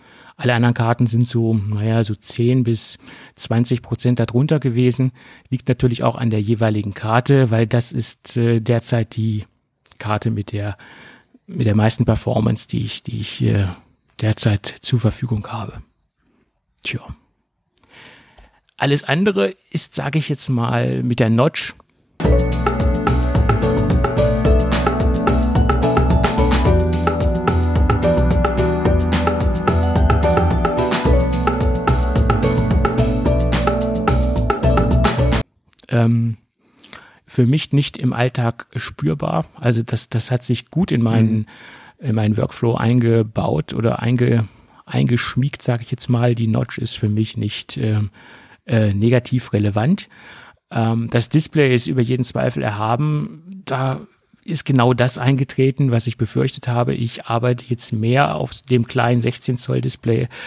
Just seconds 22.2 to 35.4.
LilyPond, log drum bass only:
\new Staff \with { instrumentName = "Log drum bass" } { \clef bass \time 4/4 \key b \phrygian \tempo 4 = 109 b,,4. b,,8 a,,8. g,,8. a,,8 | b,,4. b,,8 a,,16 b,,16 r16 b,,16 a,,16 r16 b,,16 b,,16 | e,4. e,8 d,8. b,,8. d,8 | e,4. e,8 d,8. e,16 r4 |
b,,4. b,,8 a,,8. g,,8. a,,8 | b,,4. b,,8 a,,16 r16 b,,16 a,,16 b,,16 r16 b,,16 a,,16 | }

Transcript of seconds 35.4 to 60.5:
ähm, für mich nicht im Alltag spürbar. Also das, das hat sich gut in meinen, mhm. in meinen Workflow eingebaut oder einge, eingeschmiegt, sage ich jetzt mal. Die Notch ist für mich nicht äh, äh, negativ relevant. Ähm, das Display ist über jeden Zweifel erhaben. Da ist genau das eingetreten, was ich befürchtet habe. Ich arbeite jetzt mehr auf dem kleinen 16 Zoll Display